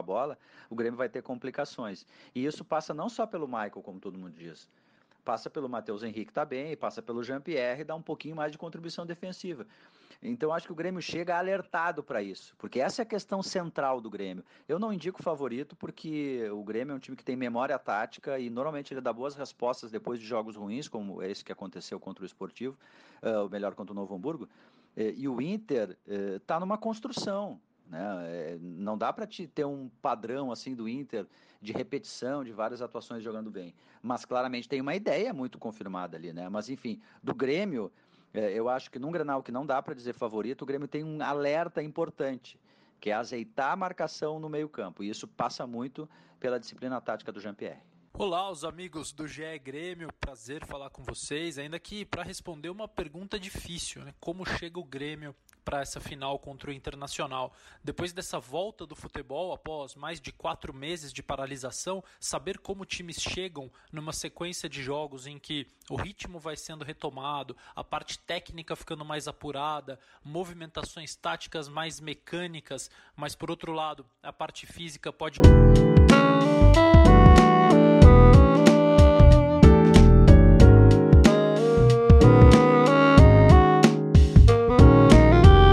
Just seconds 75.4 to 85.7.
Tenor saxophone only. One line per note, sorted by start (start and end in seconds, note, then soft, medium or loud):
76.12 76.46 C#4 loud
76.45 76.75 D4 medium
76.76 77.09 E4 loud
77.07 77.74 F#4 loud
77.72 78.07 D4 loud
78.05 78.36 B3 medium
78.35 78.58 C#4 medium
78.57 80.29 D4 medium
81.26 81.61 G#3 medium
81.59 82.25 A#3 medium
82.23 82.90 B3 medium
82.88 83.21 C#4 loud
83.19 83.53 D#4 loud
83.51 83.83 F#4 medium
84.48 84.71 A#3 medium
84.70 84.81 B3 medium
84.80 85.13 C#4 medium
85.12 85.34 D#4 loud
85.32 85.45 F4 medium
85.44 85.72 G4 loud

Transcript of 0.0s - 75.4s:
a bola, o Grêmio vai ter complicações. E isso passa não só pelo Michael, como todo mundo diz, passa pelo Matheus Henrique também, passa pelo Jean-Pierre, dá um pouquinho mais de contribuição defensiva. Então acho que o Grêmio chega alertado para isso, porque essa é a questão central do Grêmio. Eu não indico favorito porque o Grêmio é um time que tem memória tática e normalmente ele dá boas respostas depois de jogos ruins, como esse que aconteceu contra o Esportivo, uh, melhor contra o Novo Hamburgo. Uh, e o Inter está uh, numa construção. Né? não dá para ter um padrão assim do Inter de repetição de várias atuações jogando bem, mas claramente tem uma ideia muito confirmada ali, né? Mas enfim, do Grêmio é, eu acho que num Grenal que não dá para dizer favorito, o Grêmio tem um alerta importante, que é azeitar a marcação no meio-campo. E isso passa muito pela disciplina tática do Jean-Pierre. Olá, os amigos do GE Grêmio, prazer falar com vocês. Ainda que para responder uma pergunta difícil, né? Como chega o Grêmio para essa final contra o Internacional. Depois dessa volta do futebol, após mais de quatro meses de paralisação, saber como times chegam numa sequência de jogos em que o ritmo vai sendo retomado, a parte técnica ficando mais apurada, movimentações táticas mais mecânicas, mas por outro lado, a parte física pode